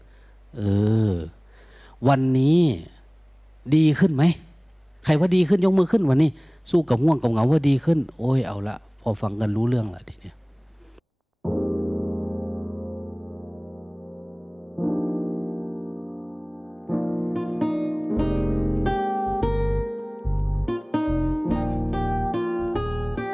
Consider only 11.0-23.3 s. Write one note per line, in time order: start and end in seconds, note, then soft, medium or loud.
11.44 14.76 F2 medium
11.44 14.78 G#3 medium
11.49 14.78 A#3 medium
11.49 14.80 C4 medium
11.53 14.81 D#4 medium
11.53 14.82 G4 medium
14.78 16.85 F3 medium
14.78 16.86 A#3 medium
14.83 16.87 D4 medium
14.83 16.89 D#4 medium
14.89 16.90 G4 medium
16.89 18.15 F3 medium
16.89 18.11 A#3 soft
16.89 18.16 D5 medium
16.93 18.17 D#4 soft
16.93 18.18 F4 medium
17.36 17.42 F4 medium
17.61 18.18 D#4 medium
18.10 21.42 G#3 medium
18.10 21.44 A#3 soft
18.16 18.91 F1 loud
18.16 21.46 C4 medium
18.16 21.47 D#4 soft
18.16 18.88 D#4 loud
18.21 21.48 G4 medium
18.86 19.42 G4 medium
19.26 19.32 G1 soft
19.41 19.79 G1 medium
19.41 20.63 A#4 loud
20.25 20.62 G1 loud
20.68 20.75 F4 medium
20.94 21.46 D#4 loud
21.07 21.31 F1 loud
21.45 22.24 D#1 loud
21.45 23.34 F3 medium
21.45 23.34 A#3 medium
21.50 21.62 D#4 medium
21.50 23.34 D#4 medium
21.50 23.34 D5 medium
21.55 23.34 G5 medium
21.93 22.33 G4 medium
22.34 22.75 F4 medium
22.59 22.65 D#1 soft
22.75 23.12 D#1 medium
22.75 23.17 G#4 medium
23.17 23.34 G4 medium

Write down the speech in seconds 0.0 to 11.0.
เออวันนี้ดีขึ้นไหมใครว่าดีขึ้นยกมือขึ้นวันนี้สู้กับง่วงกับเหงาว่าดีขึ้น โอ้ยเอาละ พอฟังกันรู้เรื่องละทีเนี้ย